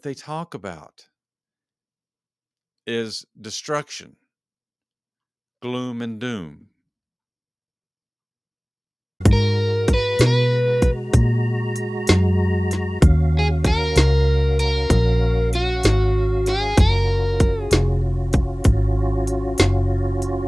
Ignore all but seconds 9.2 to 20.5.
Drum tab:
HH |x-xx-xx-xx-x|x-xx-xx-xx-x|x-xx-xx-xx-x|
SD |---o-----o-o|---o-----o-o|---o-----o--|
BD |o-o--oo-----|o-o---o-----|o-o--oo-----|